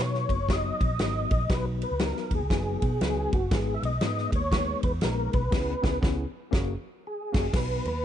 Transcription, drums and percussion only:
0.15 snare
0.29 kick, ride
0.49 kick, snare, ride
0.81 kick, ride
0.99 snare, ride
1.31 kick, ride
1.50 kick, snare, ride
1.82 ride
1.99 snare, ride
2.17 snare
2.31 kick, ride
2.50 kick, snare, ride
2.82 kick, ride
3.01 snare, ride
3.33 kick, ride
3.51 kick, snare, ride
3.83 ride
4.01 snare, ride
4.18 snare
4.32 kick, ride
4.52 kick, snare, ride
4.83 kick, ride
5.01 snare, ride
5.33 kick, ride
5.52 kick, snare, crash
5.84 kick, snare
6.03 kick, snare
6.53 kick, snare
7.34 kick, snare, crash
7.54 kick, snare, crash
7.85 ride

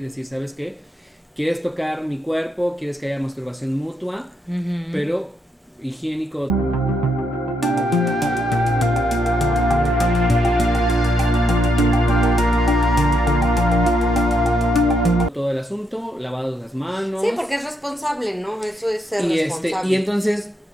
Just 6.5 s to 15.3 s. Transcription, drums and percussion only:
7.63 closed hi-hat
7.77 closed hi-hat, low woodblock
7.92 closed hi-hat
8.07 closed hi-hat
8.22 closed hi-hat, low woodblock
8.37 closed hi-hat
8.52 closed hi-hat, low woodblock
8.66 closed hi-hat
8.81 closed hi-hat
8.96 closed hi-hat, low woodblock
9.11 closed hi-hat
9.26 closed hi-hat, low woodblock
9.41 closed hi-hat
9.56 closed hi-hat
9.71 closed hi-hat, low woodblock
9.85 closed hi-hat
10.00 closed hi-hat, low woodblock
10.15 closed hi-hat
10.30 closed hi-hat
10.45 closed hi-hat, low woodblock
10.60 closed hi-hat
10.75 closed hi-hat, low woodblock
10.90 closed hi-hat
11.04 closed hi-hat
11.19 closed hi-hat, low woodblock
11.34 closed hi-hat
11.49 closed hi-hat, low woodblock
11.64 closed hi-hat
11.78 closed hi-hat
11.93 closed hi-hat, low woodblock
12.08 closed hi-hat
12.23 closed hi-hat, low woodblock
12.38 closed hi-hat
12.53 closed hi-hat
12.68 closed hi-hat, low woodblock
12.83 closed hi-hat
12.97 closed hi-hat, low woodblock
13.12 closed hi-hat
13.27 closed hi-hat
13.42 closed hi-hat, low woodblock
13.57 closed hi-hat
13.72 closed hi-hat, low woodblock
13.86 closed hi-hat
14.01 closed hi-hat
14.16 closed hi-hat, low woodblock
14.31 closed hi-hat
14.46 closed hi-hat, low woodblock
14.61 closed hi-hat
14.76 closed hi-hat
14.90 closed hi-hat, low woodblock
15.05 closed hi-hat
15.20 closed hi-hat, low woodblock

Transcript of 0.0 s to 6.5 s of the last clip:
decir, ¿sabes qué? ¿Quieres tocar mi cuerpo? ¿Quieres que haya masturbación mutua? Pero higiénico